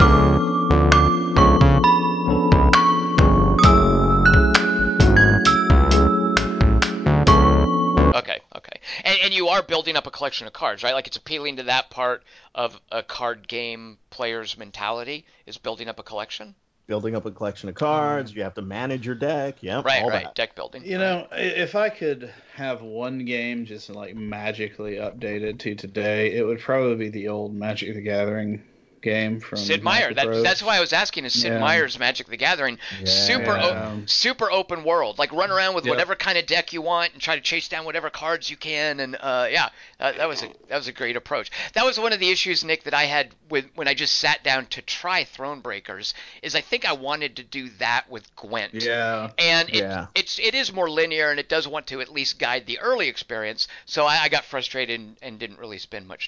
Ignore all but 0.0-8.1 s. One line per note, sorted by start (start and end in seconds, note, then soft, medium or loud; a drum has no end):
0.00 0.37 C#2 loud
0.00 0.65 F3 medium
0.00 0.65 B3 medium
0.00 0.66 C#4 medium
0.00 0.66 D4 medium
0.00 0.67 A4 medium
0.00 0.88 D6 medium
0.00 kick loud
0.69 1.07 D2 loud
0.69 1.32 F3 medium
0.69 1.32 B3 medium
0.69 1.33 C#4 medium
0.69 1.33 D4 medium
0.73 1.34 F4 medium
0.92 1.34 D6 medium
0.92 finger snap loud
1.35 1.57 C#2 medium
1.35 2.21 F3 medium
1.35 2.21 B3 medium
1.35 2.22 C#4 medium
1.35 2.23 D4 medium
1.35 1.84 C#6 medium
1.35 kick medium
1.39 1.45 G#4 medium
1.46 2.26 A4 medium
1.61 1.78 C#3 medium
1.61 kick medium
1.84 2.70 B5 medium
2.26 2.37 C#2 soft
2.26 3.12 F3 medium
2.26 3.12 B3 medium
2.26 3.13 C#4 medium
2.26 3.14 D4 medium
2.30 3.14 A4 medium
2.52 2.69 C#2 medium
2.52 kick loud
2.73 3.40 C#6 medium
2.73 finger snap loud
3.17 3.56 G1 medium
3.17 3.60 F3 medium
3.17 3.61 B3 medium
3.17 3.61 C#4 medium
3.17 3.62 D4 medium
3.17 finger snap medium
3.17 kick medium
3.21 3.62 G#4 medium
3.59 4.28 F#3 medium
3.59 3.64 D#6 medium
3.63 4.38 F#1 loud
3.63 4.29 A3 medium
3.63 4.29 C#4 medium
3.63 4.30 E4 medium
3.63 4.30 G#4 loud
3.63 4.27 E6 medium
3.63 kick loud
3.63 closed hi-hat medium
4.25 5.18 F#6 loud
4.32 4.95 F#3 medium
4.32 4.96 A3 medium
4.32 4.96 C#4 medium
4.32 4.97 E4 medium
4.32 kick medium
4.37 4.97 G#4 medium
4.54 finger snap loud
4.54 closed hi-hat medium
4.79 4.87 G#1 soft
4.98 5.37 G#1 loud
4.98 5.84 F#3 medium
4.98 5.85 A3 medium
4.98 5.86 C#4 medium
4.98 5.86 E4 medium
4.98 kick medium
4.98 closed hi-hat medium
5.03 5.87 F#4 medium
5.17 5.47 G#6 medium
5.45 5.55 C#2 medium
5.45 6.33 E6 medium
5.45 closed hi-hat medium
5.70 6.07 C#2 medium
5.70 kick medium
5.90 7.18 F#3 medium
5.90 7.19 A3 medium
5.90 7.19 C#4 medium
5.90 7.20 E4 medium
5.90 closed hi-hat medium
5.94 7.20 G#4 medium
6.36 6.46 A1 soft
6.36 finger snap loud
6.36 closed hi-hat medium
6.61 6.78 A1 medium
6.61 kick medium
6.82 finger snap medium
6.82 closed hi-hat medium
7.06 7.23 D2 medium
7.26 7.65 C#2 loud
7.26 7.92 F3 medium
7.26 7.92 B3 medium
7.26 7.93 C#4 medium
7.26 7.93 D4 medium
7.26 8.12 C#6 medium
7.26 kick loud
7.26 closed hi-hat medium
7.30 7.94 A4 loud
7.95 8.12 D2 medium
7.95 8.12 F3 medium
7.95 8.12 B3 medium
7.95 8.12 C#4 medium
7.95 8.12 D4 medium
8.00 8.12 B4 medium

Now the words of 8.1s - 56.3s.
Okay, okay. And and you are building up a collection of cards, right? Like it's appealing to that part of a card game player's mentality is building up a collection. Building up a collection of cards, you have to manage your deck, yep, Right, all right. that. Deck building. You know, if I could have one game just like magically updated to today, it would probably be the old Magic the Gathering game from Sid Meier. That, that's why I was asking. Is Sid Yeah. Meier's Magic the Gathering super Yeah. o- super open world? Like run around with Yep. whatever kind of deck you want and try to chase down whatever cards you can. And uh, yeah, uh, that was a that was a great approach. That was one of the issues, Nick, that I had with when I just sat down to try Thronebreakers. Is I think I wanted to do that with Gwent. Yeah. And it, Yeah. it's it is more linear and it does want to at least guide the early experience. So I, I got frustrated and, and didn't really spend much